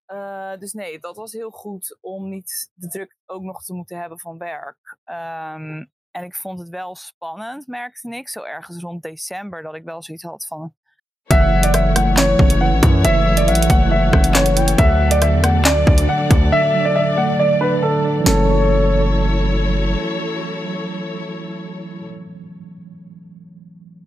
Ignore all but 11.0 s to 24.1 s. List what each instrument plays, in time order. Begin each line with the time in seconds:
11.31 808-style bass F#1, tine electric piano E3, string section F#3 E4 A4 C#5, grand piano E5, soft synth lead F#5, kick, closed hi-hat
11.52 tine electric piano F#3
11.63 grand piano D5, closed hi-hat
11.74 tine electric piano E3, grand piano E5, cross-stick, closed hi-hat
11.96 tine electric piano A3, grand piano F#5, cross-stick, closed hi-hat
12.17 tine electric piano E3, grand piano C#5, snare, clap
12.39 808-style bass F#1, tine electric piano C#4, kick
12.50 closed hi-hat
12.61 tine electric piano E3, grand piano F#5
12.72 808-style bass A1
12.83 808-style bass F#2, tine electric piano E4, kick, closed hi-hat
13.04 808-style bass F#1, tine electric piano E3, grand piano E5, soft synth lead E5, closed hi-hat
13.26 tine electric piano F#3
13.37 grand piano D5, closed hi-hat
13.48 808-style bass A1, tine electric piano E3, grand piano E5, soft synth lead F#5, closed hi-hat
13.55 closed hi-hat
13.62 closed hi-hat
13.70 808-style bass F#1, tine electric piano A3, grand piano F#5, kick, closed hi-hat
13.91 tine electric piano E3, grand piano E5
14.13 808-style bass F#1, tine electric piano C#4, kick, cross-stick
14.24 closed hi-hat
14.35 tine electric piano E3, grand piano C#5, snare, clap
14.46 closed hi-hat
14.57 tine electric piano E4, soft synth lead G5, closed hi-hat
14.68 closed hi-hat
14.78 808-style bass D2, tine electric piano D3, string section D4 D5, grand piano E5, soft synth lead F#5, kick, closed hi-hat
15.00 tine electric piano F#3
15.11 grand piano D5, closed hi-hat
15.22 tine electric piano D3, grand piano E5, cross-stick, closed hi-hat
15.33 808-style bass E2
15.44 tine electric piano A3, grand piano F#5, cross-stick, closed hi-hat
15.60 808-style bass D2
15.65 tine electric piano D3, grand piano D5, snare, clap
15.87 808-style bass D2, tine electric piano D4, kick
15.98 closed hi-hat
16.09 tine electric piano D3, grand piano F#5
16.31 808-style bass D2, tine electric piano D5, kick, closed hi-hat
16.52 tine electric piano D3, grand piano E5, soft synth lead E5
16.74 tine electric piano F#3
16.85 grand piano D5
16.96 tine electric piano D3, soft synth lead D5, grand piano E5
17.18 tine electric piano A3, grand piano F#5
17.39 tine electric piano D3, grand piano D5
17.61 tine electric piano D4, grand piano B4
17.83 tine electric piano D3, grand piano A4
18.04 tine electric piano D5
18.20 tine electric piano E3
18.24 808-style bass F#1, tine electric piano F#3 A3, string section F#3 E4 A4 C#5, grand piano A4, soft synth lead C#5, snare
18.32 tine electric piano C#4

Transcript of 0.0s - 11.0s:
Eh, dus nee, dat was heel goed om niet de druk ook nog te moeten hebben van werk. Ehm, en ik vond het wel spannend, merkte ik. Zo ergens rond december dat ik wel zoiets had van...